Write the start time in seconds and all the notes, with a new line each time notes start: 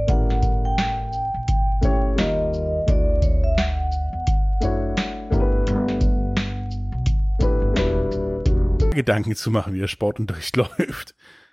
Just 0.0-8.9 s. Already playing: D5
0.07 A1 A3 C#4 E4 G4 A#4 F#5, kick, closed hi-hat
0.30 snare
0.43 kick, closed hi-hat, shaker
0.65 G5
0.78 snare, closed hi-hat
1.13 shaker
1.34 A#1
1.48 kick, closed hi-hat
1.81 A3 C#4 E4 G4 C#5, kick, closed hi-hat, shaker
2.16 D#2 G3 A#3 D#4 F4 A#4 D#5, snare, closed hi-hat
2.54 shaker
2.86 D2 A3 D4 E4 F#4 D5, kick, closed hi-hat
3.22 C#5, kick, closed hi-hat, shaker
3.44 E5
3.58 F#5, snare, closed hi-hat
3.92 shaker
4.13 E2
4.27 kick, closed hi-hat
4.60 F#2 A3 D4 E4 F#4 C#5, closed hi-hat, shaker
4.97 snare, closed hi-hat
5.30 G1 A3 D4 E4 G4 A#4, kick, shaker
5.40 B4
5.67 G1, closed hi-hat
5.89 snare
6.01 kick, closed hi-hat, shaker
6.37 snare, closed hi-hat
6.71 shaker
6.92 B1
7.06 kick, closed hi-hat
7.39 A1 A3 D4 E4 G4 B4, kick, closed hi-hat, shaker
7.62 G1
7.74 E1 G3 D4 E4 F#4 B4, snare, closed hi-hat
8.11 D#1, shaker
8.45 E1 G3 D4 F#4, kick, closed hi-hat
8.80 A4, kick, closed hi-hat, shaker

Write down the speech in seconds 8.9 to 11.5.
Gedanken zu machen, wie der Sportunterricht läuft.